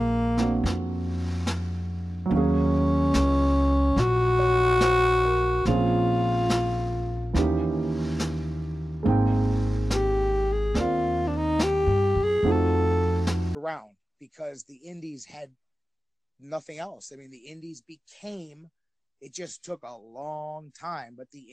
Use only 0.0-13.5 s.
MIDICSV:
0, 0, Header, 1, 5, 480
1, 0, Start_track
1, 0, Tempo, 835655
1, 1325, Time_signature, 4, 2, 24, 8
1, 3249, Tempo, 846262
1, 7726, End_track
2, 0, Start_track
2, 0, Title_t, "Tenor saxophone"
2, 0, Program_c, 0, 66
2, 0, Note_on_c, 0, 58, 70
2, 384, Note_off_c, 0, 58, 0
2, 1352, Note_on_c, 0, 61, 80
2, 2298, Note_on_c, 0, 66, 108
2, 2306, Note_off_c, 0, 61, 0
2, 3255, Note_off_c, 0, 66, 0
2, 3257, Note_on_c, 0, 65, 78
2, 4190, Note_off_c, 0, 65, 0
2, 5674, Note_on_c, 0, 67, 68
2, 6010, Note_on_c, 0, 68, 73
2, 6019, Note_off_c, 0, 67, 0
2, 6148, Note_off_c, 0, 68, 0
2, 6167, Note_on_c, 0, 65, 68
2, 6435, Note_on_c, 0, 62, 47
2, 6443, Note_off_c, 0, 65, 0
2, 6487, Note_on_c, 0, 63, 74
2, 6495, Note_off_c, 0, 62, 0
2, 6638, Note_on_c, 0, 67, 81
2, 6647, Note_off_c, 0, 63, 0
2, 6980, Note_on_c, 0, 68, 85
2, 6988, Note_off_c, 0, 67, 0
2, 7138, Note_on_c, 0, 69, 83
2, 7146, Note_off_c, 0, 68, 0
2, 7591, Note_off_c, 0, 69, 0
2, 7726, End_track
3, 0, Start_track
3, 0, Title_t, "Grand piano"
3, 0, Program_c, 1, 0
3, 0, Control_c, 1, 64, 127
3, 0, Note_on_c, 1, 56, 49
3, 0, Note_on_c, 1, 58, 45
3, 0, Note_on_c, 1, 62, 40
3, 0, Note_on_c, 1, 65, 43
3, 0, Note_on_c, 1, 68, 56
3, 212, Note_off_c, 1, 58, 0
3, 220, Note_on_c, 1, 58, 36
3, 221, Note_on_c, 1, 60, 34
3, 223, Note_off_c, 1, 62, 0
3, 232, Note_on_c, 1, 62, 33
3, 233, Note_on_c, 1, 66, 41
3, 1296, Note_on_c, 1, 54, 56
3, 1308, Note_off_c, 1, 58, 0
3, 1316, Note_on_c, 1, 58, 52
3, 1326, Note_off_c, 1, 60, 0
3, 1328, Note_off_c, 1, 56, 0
3, 1330, Note_off_c, 1, 65, 0
3, 1330, Note_off_c, 1, 68, 0
3, 1330, Note_on_c, 1, 61, 48
3, 1331, Note_off_c, 1, 62, 0
3, 1332, Note_off_c, 1, 66, 0
3, 1333, Control_c, 1, 64, 0
3, 1345, Note_on_c, 1, 77, 50
3, 1363, Note_on_c, 1, 68, 56
3, 1440, Control_c, 1, 64, 127
3, 2523, Note_on_c, 1, 73, 42
3, 2766, Note_on_c, 1, 72, 44
3, 2862, Note_off_c, 1, 73, 0
3, 3016, Note_on_c, 1, 70, 47
3, 3150, Note_off_c, 1, 72, 0
3, 3234, Note_off_c, 1, 54, 0
3, 3245, Note_off_c, 1, 58, 0
3, 3251, Note_off_c, 1, 61, 0
3, 3255, Control_c, 1, 64, 0
3, 3258, Note_on_c, 1, 53, 44
3, 3259, Note_off_c, 1, 68, 0
3, 3259, Note_off_c, 1, 77, 0
3, 3259, Note_on_c, 1, 60, 40
3, 3261, Note_on_c, 1, 58, 42
3, 3262, Note_on_c, 1, 61, 48
3, 3267, Note_on_c, 1, 68, 53
3, 3350, Note_off_c, 1, 70, 0
3, 3352, Control_c, 1, 64, 127
3, 4200, Note_off_c, 1, 58, 0
3, 4201, Note_on_c, 1, 52, 46
3, 4207, Note_off_c, 1, 61, 0
3, 4209, Note_on_c, 1, 58, 46
3, 4213, Note_off_c, 1, 53, 0
3, 4214, Note_off_c, 1, 60, 0
3, 4214, Control_c, 1, 64, 0
3, 4215, Note_on_c, 1, 61, 45
3, 4218, Note_off_c, 1, 68, 0
3, 4223, Note_on_c, 1, 63, 43
3, 4230, Note_on_c, 1, 67, 56
3, 4322, Control_c, 1, 64, 127
3, 5162, Note_on_c, 1, 56, 48
3, 5166, Note_off_c, 1, 58, 0
3, 5171, Note_off_c, 1, 52, 0
3, 5174, Note_on_c, 1, 58, 50
3, 5175, Note_on_c, 1, 60, 49
3, 5176, Note_off_c, 1, 63, 0
3, 5178, Note_off_c, 1, 61, 0
3, 5181, Control_c, 1, 64, 0
3, 5185, Note_off_c, 1, 67, 0
3, 5185, Note_on_c, 1, 63, 42
3, 5193, Note_on_c, 1, 79, 63
3, 5279, Control_c, 1, 64, 127
3, 6131, Note_off_c, 1, 60, 0
3, 6140, Note_on_c, 1, 60, 36
3, 6144, Note_on_c, 1, 74, 35
3, 6157, Note_on_c, 1, 70, 42
3, 7088, Note_off_c, 1, 56, 0
3, 7093, Note_off_c, 1, 58, 0
3, 7093, Note_off_c, 1, 60, 0
3, 7096, Note_on_c, 1, 53, 49
3, 7097, Note_off_c, 1, 63, 0
3, 7097, Note_off_c, 1, 74, 0
3, 7097, Note_on_c, 1, 57, 43
3, 7101, Control_c, 1, 64, 0
3, 7102, Note_on_c, 1, 60, 45
3, 7103, Note_off_c, 1, 79, 0
3, 7104, Note_off_c, 1, 70, 0
3, 7105, Note_on_c, 1, 63, 45
3, 7105, Note_on_c, 1, 66, 55
3, 7199, Control_c, 1, 64, 127
3, 7726, Note_off_c, 1, 53, 0
3, 7726, Note_off_c, 1, 57, 0
3, 7726, Note_off_c, 1, 60, 0
3, 7726, Note_off_c, 1, 63, 0
3, 7726, Note_off_c, 1, 66, 0
3, 7726, End_track
4, 0, Start_track
4, 0, Title_t, "Upright bass"
4, 0, Program_c, 2, 32
4, 0, Note_on_c, 2, 34, 84
4, 345, Note_off_c, 2, 34, 0
4, 365, Note_on_c, 2, 41, 75
4, 1301, Note_off_c, 2, 41, 0
4, 1325, Note_on_c, 2, 39, 78
4, 1783, Note_off_c, 2, 39, 0
4, 1805, Note_on_c, 2, 37, 76
4, 2262, Note_off_c, 2, 37, 0
4, 2276, Note_on_c, 2, 34, 82
4, 3221, Note_off_c, 2, 34, 0
4, 3248, Note_on_c, 2, 34, 80
4, 4185, Note_off_c, 2, 34, 0
4, 4207, Note_on_c, 2, 39, 72
4, 5151, Note_off_c, 2, 39, 0
4, 5178, Note_on_c, 2, 32, 77
4, 6116, Note_off_c, 2, 32, 0
4, 6134, Note_on_c, 2, 39, 66
4, 6751, Note_off_c, 2, 39, 0
4, 6772, Note_on_c, 2, 43, 55
4, 6922, Note_off_c, 2, 43, 0
4, 6934, Note_on_c, 2, 42, 62
4, 7082, Note_off_c, 2, 42, 0
4, 7090, Note_on_c, 2, 41, 73
4, 7726, Note_off_c, 2, 41, 0
4, 7726, End_track
5, 0, Start_track
5, 0, Title_t, "Drums"
5, 214, Note_on_c, 9, 38, 24
5, 272, Note_off_c, 9, 38, 0
5, 376, Note_on_c, 9, 25, 38
5, 376, Note_on_c, 9, 38, 30
5, 433, Note_off_c, 9, 38, 0
5, 843, Note_on_c, 9, 38, 40
5, 843, Note_on_c, 9, 44, 46
5, 900, Note_off_c, 9, 38, 0
5, 900, Note_off_c, 9, 44, 0
5, 1320, Note_off_c, 9, 25, 0
5, 1320, Note_on_c, 9, 25, 37
5, 1803, Note_on_c, 9, 38, 46
5, 1803, Note_on_c, 9, 44, 59
5, 1860, Note_off_c, 9, 38, 0
5, 1860, Note_off_c, 9, 44, 0
5, 2282, Note_off_c, 9, 25, 0
5, 2282, Note_on_c, 9, 25, 31
5, 2282, Note_on_c, 9, 38, 29
5, 2340, Note_off_c, 9, 38, 0
5, 2760, Note_on_c, 9, 38, 41
5, 2760, Note_on_c, 9, 44, 54
5, 2817, Note_off_c, 9, 38, 0
5, 2817, Note_off_c, 9, 44, 0
5, 3246, Note_off_c, 9, 25, 0
5, 3246, Note_on_c, 9, 25, 29
5, 3246, Note_on_c, 9, 38, 26
5, 3303, Note_off_c, 9, 38, 0
5, 3725, Note_on_c, 9, 38, 45
5, 3725, Note_on_c, 9, 44, 59
5, 3782, Note_off_c, 9, 38, 0
5, 3782, Note_off_c, 9, 44, 0
5, 4211, Note_off_c, 9, 25, 0
5, 4211, Note_on_c, 9, 25, 34
5, 4211, Note_on_c, 9, 38, 30
5, 4267, Note_off_c, 9, 38, 0
5, 4688, Note_on_c, 9, 38, 35
5, 4688, Note_on_c, 9, 44, 47
5, 4745, Note_off_c, 9, 38, 0
5, 4745, Note_off_c, 9, 44, 0
5, 5174, Note_off_c, 9, 25, 0
5, 5174, Note_on_c, 9, 25, 38
5, 5658, Note_on_c, 9, 38, 43
5, 5658, Note_on_c, 9, 44, 53
5, 5715, Note_off_c, 9, 38, 0
5, 5715, Note_off_c, 9, 44, 0
5, 6138, Note_off_c, 9, 25, 0
5, 6138, Note_on_c, 9, 25, 34
5, 6138, Note_on_c, 9, 38, 29
5, 6195, Note_off_c, 9, 38, 0
5, 6616, Note_on_c, 9, 38, 41
5, 6616, Note_on_c, 9, 44, 52
5, 6673, Note_off_c, 9, 38, 0
5, 6673, Note_off_c, 9, 44, 0
5, 7091, Note_off_c, 9, 25, 0
5, 7091, Note_on_c, 9, 25, 32
5, 7566, Note_on_c, 9, 38, 45
5, 7566, Note_on_c, 9, 44, 50
5, 7623, Note_off_c, 9, 38, 0
5, 7623, Note_off_c, 9, 44, 0
5, 7726, Note_off_c, 9, 25, 0
5, 7726, End_track
0, 0, End_of_file